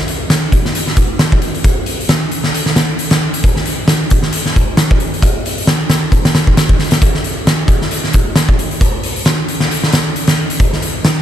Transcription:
0.08 closed hi-hat medium
0.30 snare loud
0.30 closed hi-hat medium
0.52 kick medium
0.52 closed hi-hat medium
0.65 snare soft
0.75 closed hi-hat medium
0.87 snare soft
0.97 kick medium
0.97 closed hi-hat medium
1.19 snare loud
1.19 closed hi-hat medium
1.32 kick medium
1.42 closed hi-hat medium
1.55 closed hi-hat soft
1.64 kick loud
1.64 closed hi-hat medium
1.86 closed hi-hat medium
2.00 closed hi-hat soft
2.09 snare loud
2.09 closed hi-hat medium
2.31 closed hi-hat medium
2.44 snare medium
2.54 closed hi-hat medium
2.66 snare soft
2.76 snare loud
2.76 closed hi-hat medium
2.99 closed hi-hat medium
3.11 snare loud
3.11 closed hi-hat medium
3.34 closed hi-hat medium
3.44 kick loud
3.44 closed hi-hat medium
3.56 snare soft
3.66 closed hi-hat medium
3.88 snare loud
3.88 closed hi-hat medium
4.10 kick medium
4.10 closed hi-hat medium
4.23 snare soft
4.33 closed hi-hat medium
4.46 snare soft
4.56 kick loud
4.56 closed hi-hat medium
4.77 snare loud
4.77 closed hi-hat medium
4.91 kick loud
5.00 closed hi-hat medium
5.14 closed hi-hat soft
5.22 kick loud
5.22 closed hi-hat medium
5.46 closed hi-hat medium
5.58 closed hi-hat soft
5.67 snare loud
5.67 closed hi-hat medium
5.90 snare loud
5.90 closed hi-hat medium
6.12 kick medium
6.12 closed hi-hat medium
6.25 snare loud
6.25 closed hi-hat medium
6.35 snare loud
6.35 closed hi-hat medium
6.47 kick medium
6.57 snare loud
6.57 closed hi-hat medium
6.69 kick loud
6.79 snare soft
6.79 open hi-hat medium
6.91 snare loud
6.91 closed hi-hat medium
7.02 kick loud
7.02 closed hi-hat medium
7.15 snare soft
7.24 closed hi-hat medium
7.47 snare loud
7.47 closed hi-hat medium
7.68 kick loud
7.68 closed hi-hat medium
7.82 snare soft
7.91 closed hi-hat medium
8.04 snare soft
8.13 kick medium
8.13 closed hi-hat medium
8.36 snare loud
8.36 closed hi-hat medium
8.49 kick medium
8.59 closed hi-hat medium
8.71 closed hi-hat soft
8.81 kick loud
8.81 closed hi-hat medium
9.03 closed hi-hat medium
9.16 closed hi-hat soft
9.25 snare loud
9.25 closed hi-hat medium
9.48 closed hi-hat medium
9.60 snare medium
9.71 closed hi-hat medium
9.83 snare medium
9.93 snare loud
9.93 closed hi-hat medium
10.16 closed hi-hat medium
10.27 snare loud
10.27 closed hi-hat medium
10.50 closed hi-hat medium
10.60 kick loud
10.60 closed hi-hat medium
10.73 snare soft
10.82 closed hi-hat medium
11.05 snare loud
11.05 closed hi-hat medium

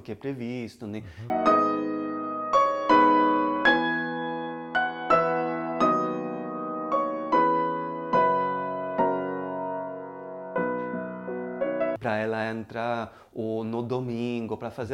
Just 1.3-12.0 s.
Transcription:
1.30 1.45 F#2 medium
1.30 1.46 D#3 medium
1.30 1.51 A#3 medium
1.30 1.51 D#4 medium
1.30 1.51 E4 medium
1.30 1.43 F#4 medium
1.30 1.47 D#5 loud
1.30 1.47 F#5 loud
1.45 2.87 G#2 medium
1.45 2.87 D#3 medium
1.45 2.87 B3 medium
1.45 2.88 G#4 medium
1.45 2.51 D#5 medium
1.45 2.54 D#6 loud
2.53 2.89 C#5 medium
2.53 2.91 C#6 loud
2.89 3.65 G#2 medium
2.89 3.65 D#3 medium
2.89 3.65 B3 medium
2.89 3.66 G#4 medium
2.89 3.64 B4 loud
2.89 3.67 B5 loud
3.65 5.07 E2 medium
3.65 5.08 E3 medium
3.65 5.08 B3 medium
3.65 5.08 B4 medium
3.65 4.72 G#5 medium
3.65 4.75 G#6 loud
4.75 5.10 F#5 medium
4.75 5.12 F#6 loud
5.10 5.80 E2 medium
5.10 5.81 E3 medium
5.10 5.80 B3 medium
5.10 5.81 B4 medium
5.10 5.79 E5 medium
5.10 5.82 E6 loud
5.80 7.29 D#2 medium
5.80 7.29 F#3 medium
5.80 7.29 B3 medium
5.80 7.30 B4 soft
5.80 6.90 D#5 medium
5.80 6.94 D#6 loud
6.92 7.30 C#5 medium
6.92 7.32 C#6 medium
7.32 8.12 E2 medium
7.32 8.12 E3 soft
7.32 8.13 C#4 medium
7.32 8.13 G#4 medium
7.32 8.11 B4 medium
7.32 8.11 B5 loud
8.13 8.95 F#2 medium
8.13 8.96 C#3 soft
8.13 8.96 C#4 soft
8.13 8.97 F#4 soft
8.13 8.95 B4 medium
8.13 8.98 B5 medium
8.98 10.53 F#2 medium
8.98 10.53 C#3 soft
8.98 10.53 C#4 soft
8.98 10.54 F#4 soft
8.98 10.16 A#4 medium
8.98 10.19 A#5 medium
10.56 11.96 B1 medium
10.56 11.63 B4 medium
10.93 11.50 F#2 soft
11.27 11.59 B3 soft
11.27 11.60 F#4 soft
11.61 11.96 D#3 soft
11.61 11.80 C#5 medium
11.80 11.96 E5 medium

